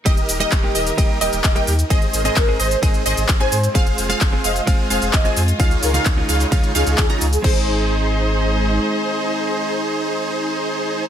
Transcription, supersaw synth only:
X:1
M:4/4
L:1/16
Q:1/4=130
K:Ab
V:1 name="Supersaw synth"
[GBe]3 [GBe]3 [GBe] z [GBe]2 [GBe]3 [GBg] z2 | [Ace]3 [Ace]3 [Ace] z [Ace]2 [Ace]3 [Aca] z2 | [Acf]3 [Acf]3 [Acf] z [Acf]2 [Acf]3 [Aca] z2 | [EFAdf]3 [EFAdf]3 [EFAdf] z [EFAdf]2 [EFAdf]3 [EFAdb] z2 |
[EAc]16- | [EAc]16 |]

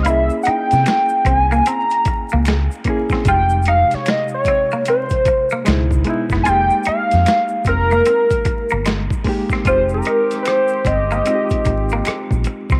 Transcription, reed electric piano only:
X:1
M:4/4
L:1/8
Q:"Swing 16ths" 1/4=75
K:Fm
V:1 name="Reed electric piano"
[B,D=EA]3 z4 [B,DEA] | [C,A,EG]3 z3 [_C,A,E_F] [A,_CEF] | [A,B,EG]3 z4 [A,B,EG] | [A,CEG]3 z [A,CEFG]3 z |]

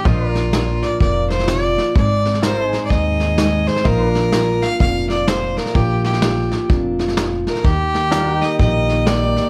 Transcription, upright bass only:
X:1
M:4/4
L:1/8
Q:"Swing" 1/4=126
K:Bbmix
V:1 name="Upright bass" clef=bass
B,,,4 F,,,4 | A,,,4 E,,4 | B,,,4 F,,,4 | B,,,4 F,,,4 |
E,,4 B,,,4 |]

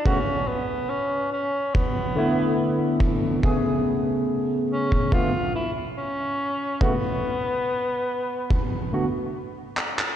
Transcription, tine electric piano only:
X:1
M:4/4
L:1/8
Q:1/4=71
K:Dlyd
V:1 name="Tine electric piano"
[C,A,B,F] z4 [D,A,B,E]3 | [C,A,B,G]4 [D,A,B,=F] z3 | [C,A,B,F] z4 [D,A,B,F] z2 |]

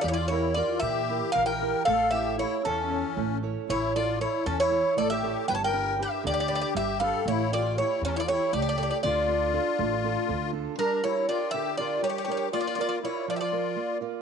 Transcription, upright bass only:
X:1
M:7/8
L:1/8
Q:1/4=118
K:Aphr
V:1 name="Upright bass" clef=bass
E,,3 B,,2 B,,,2 | A,,,3 E,,2 A,,,2 | A,,,3 E,,2 A,,,2 | G,,,3 D,,2 G,,,2 |
A,,,3 E,,2 ^C,,2 | D,,3 A,,,2 D,,2 | z6 z | z6 z |]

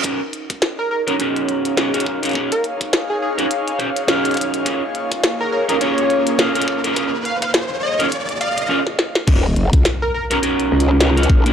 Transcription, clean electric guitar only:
X:1
M:4/4
L:1/16
Q:"Swing 16ths" 1/4=104
K:Ebm
V:1 name="Clean electric guitar"
[DEGB] z6 [DEGB] [DEGB]4 [DEGB] [DEGB]2 [DEGB] | [DEGB] z6 [DEGB] z2 [DEG=c] z [DEGB]4 | [DFAB] z6 [DFAB] [DFAB]4 [DFAB] [DFAB]2 [DFAB] | [DFAB] z6 [DFAB] z4 [DFAB] z3 |
[DEGB] z6 [DEGB] [DEGB]4 [DEGB] [DEGB]2 [DEGB] |]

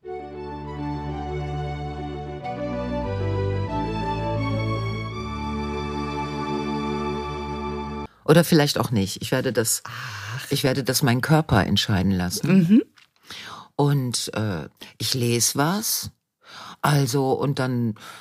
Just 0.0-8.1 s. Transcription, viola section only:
X:1
M:2/4
L:1/16
Q:1/4=92
K:D
V:1 name="Viola section"
[FA] [DF] [FA] [DF] [FA] [DF] [FA] [DF] | [FA] [DF] [FA] [DF] [FA] [DF] [FA] [DF] | [B,B] [Dd] [B,B] [Dd] [GB] [EG] [GB] [EG] | [DG] [EA] [DG] [EA] [CG] [EA] [CG] [EA] |
[A,F]8- | [A,F]8 |]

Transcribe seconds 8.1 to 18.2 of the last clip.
Oder vielleicht auch nicht. Ich werde das, Ach. ich werde das mein Körper entscheiden lassen. Mhm. Und äh, ich lese was. Also, und dann